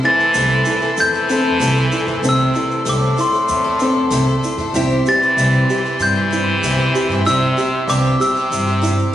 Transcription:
Already playing: grand piano C2 C3 A3 C4 E4 C5 E5, string section A4 C5 E5 C6
0.03 twelve-string acoustic guitar E3 A3 E4 A4, french horn E3, upright piano E4, glockenspiel A6
0.20 shaker
0.33 upright bass C2, twelve-string acoustic guitar C3 E3 A3 E4 A4, grand piano A3 C4 E4 C5 E5, shaker
0.50 shaker
0.65 twelve-string acoustic guitar E3 A3 E4, upright piano E4, shaker
0.70 twelve-string acoustic guitar A4
0.82 twelve-string acoustic guitar A3 E4 A4, shaker
0.97 upright bass E2, french horn E3, grand piano A3 C4 E4 C5 E5, glockenspiel G6, shaker
1.14 twelve-string acoustic guitar A3 E4 A4, shaker
1.29 twelve-string acoustic guitar E3 A3 E4 A4, upright piano C4, shaker
1.60 upright bass C2, twelve-string acoustic guitar C3 E3 A3 E4 A4, grand piano A3 C4 E4 C5 E5, shaker
1.76 twelve-string acoustic guitar A3 E4 A4, shaker
1.92 upright piano E4, shaker
2.07 upright bass E2, twelve-string acoustic guitar E4 A4, shaker
2.11 twelve-string acoustic guitar A3
2.22 upright bass C2, grand piano C2 C3 A3 C4 E4 C5 E5, twelve-string acoustic guitar C3 E3 A3 E4 A4, french horn C3, upright piano C4, string section D5, shaker
2.29 glockenspiel E6
2.40 shaker
2.54 twelve-string acoustic guitar E3 A3 E4 A4, upright piano E4, shaker
2.71 shaker
2.85 upright bass C2, twelve-string acoustic guitar C3 E3 A3 E4 A4, grand piano A3 C4 E4 C5 E5, shaker
2.89 french horn A2, glockenspiel D6
3.02 shaker
3.16 twelve-string acoustic guitar E3 A3 E4 A4, upright piano E4, shaker
3.20 french horn A2, glockenspiel C6
3.33 twelve-string acoustic guitar A3 E4 A4, shaker
3.48 upright bass E2, grand piano A3 C4 E4 C5 E5, shaker
3.64 twelve-string acoustic guitar A3 E4 A4
3.80 twelve-string acoustic guitar E3 A3 E4 A4, upright piano C4, shaker
4.10 upright bass C2, twelve-string acoustic guitar C3 E3 A3 E4 A4, grand piano A3 C4 E4 C5 E5, shaker
4.28 twelve-string acoustic guitar A3 E4 A4, shaker
4.43 upright piano E4, shaker
4.58 upright bass E2, twelve-string acoustic guitar A3 E4 A4, shaker
4.73 upright bass C2, grand piano C2 C3 G3 C4 E4 C5 E5, twelve-string acoustic guitar C3 G3 C4 E4 G4, upright piano E4, string section G4 C5 E5 C6, shaker
4.90 shaker
5.06 french horn E3, twelve-string acoustic guitar G3 C4 E4 G4, upright piano G4, glockenspiel A6, shaker
5.22 shaker
5.36 upright bass C2, twelve-string acoustic guitar C3 G3 C4, grand piano G3 C4 E4 C5 E5, shaker
5.40 twelve-string acoustic guitar E4 G4
5.54 shaker
5.70 twelve-string acoustic guitar G3 C4 E4 G4, upright piano G4, shaker
5.85 twelve-string acoustic guitar C4 E4 G4, shaker
5.99 upright bass G2, french horn E3, grand piano G3 C4 E4 C5 D5, glockenspiel G6, shaker
6.15 twelve-string acoustic guitar C4 E4 G4
6.31 twelve-string acoustic guitar G3 C4 E4 G4, upright piano E4, shaker
6.62 upright bass C2, twelve-string acoustic guitar C3 G3 C4 E4 G4, grand piano G3 C4 E4 C5 E5, shaker
6.78 twelve-string acoustic guitar C4 E4 G4, shaker
6.95 upright piano G4, shaker
7.09 upright bass G2, twelve-string acoustic guitar E4 G4, shaker
7.14 twelve-string acoustic guitar C4
7.25 upright bass C2, grand piano C2 C3 G3 C4 E4 C5 E5, twelve-string acoustic guitar C3 G3 C4 E4 G4, french horn C3, upright piano E4, glockenspiel E6, shaker
7.57 twelve-string acoustic guitar G3 C4 E4 G4, upright piano G4, shaker
7.86 upright bass C2, french horn G2, twelve-string acoustic guitar C3 G3 C4 E4 G4, grand piano G3 C4 E4 C5 E5, glockenspiel D6, shaker
8.06 shaker
8.20 french horn C3, twelve-string acoustic guitar G3 C4 E4 G4, upright piano G4, glockenspiel E6, shaker
8.36 twelve-string acoustic guitar C4 E4 G4, shaker
8.50 upright bass G2, grand piano G3 C4 E4 C5 E5, shaker
8.67 twelve-string acoustic guitar C4 E4 G4, shaker
8.82 twelve-string acoustic guitar G3 C4 E4 G4, upright piano E4, shaker
8.99 shaker

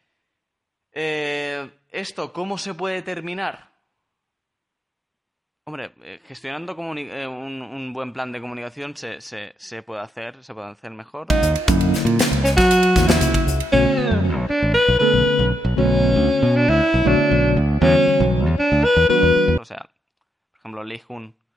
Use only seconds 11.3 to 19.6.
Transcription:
Already playing: tine electric piano G#3 C#4 D#4, alto saxophone D#4
11.30 kick, ride
11.42 fingered electric bass D#2, hi-hat pedal
11.56 ride
11.68 fingered electric bass F#2, tine electric piano D3 F#3 A#3 C#4 E4, kick, hi-hat pedal, ride
11.81 ride
11.94 snare, hi-hat pedal
12.05 fingered electric bass A#2, ride
12.19 muted fingered electric bass stroke, snare, hi-hat pedal, ride
12.31 fingered electric bass C#2, ride
12.44 alto saxophone C#4, snare, hi-hat pedal
12.57 fingered electric bass F#3, alto saxophone F#4, kick, snare, ride
12.71 hi-hat pedal, ride
12.83 ride
12.96 fingered electric bass E2, tine electric piano D3 F#3 A#3 C#4 E4, kick, snare, hi-hat pedal
13.07 alto saxophone E4, snare, ride
13.20 fingered electric bass C#2, hi-hat pedal, ride
13.34 kick, ride
13.47 fingered electric bass C#2, hi-hat pedal
13.60 ride
13.72 fingered electric bass B1, tine electric piano D3 A3 B3 C#4 F#4, alto saxophone C#4
13.98 muted fingered electric bass stroke
14.11 fingered electric bass F#2
14.36 fingered electric bass B1
14.49 alto saxophone D4, muted fingered electric bass stroke
14.62 fingered electric bass A1
14.74 alto saxophone B4
14.88 fingered electric bass B1
14.99 tine electric piano D3 A3 B3 C#4 A4, alto saxophone B4
15.14 fingered electric bass B1
15.26 muted fingered electric bass stroke
15.39 fingered electric bass B1
15.65 fingered electric bass B1
15.76 fingered electric bass B1, tine electric piano D3 A3 B3 C#4 F#4, alto saxophone C#4
16.16 fingered electric bass D2
16.43 fingered electric bass B2
16.56 alto saxophone D4
16.68 fingered electric bass D2, alto saxophone E4
16.94 fingered electric bass B1
17.05 fingered electric bass B1, tine electric piano D3 A3 B3 F#4 C#5, alto saxophone D4
17.31 fingered electric bass B1
17.57 fingered electric bass D2
17.81 fingered electric bass E2, tine electric piano D3 E3 G3 B3 F#4, alto saxophone C#4
18.07 muted fingered electric bass stroke
18.20 fingered electric bass B1
18.46 fingered electric bass E2
18.59 alto saxophone D4, muted fingered electric bass stroke
18.72 fingered electric bass D2
18.84 alto saxophone B4
18.96 fingered electric bass E2
19.08 tine electric piano E3 G3 B3 D4 F#4, alto saxophone B4, muted fingered electric bass stroke
19.23 fingered electric bass E2
19.36 muted fingered electric bass stroke
19.48 fingered electric bass E2

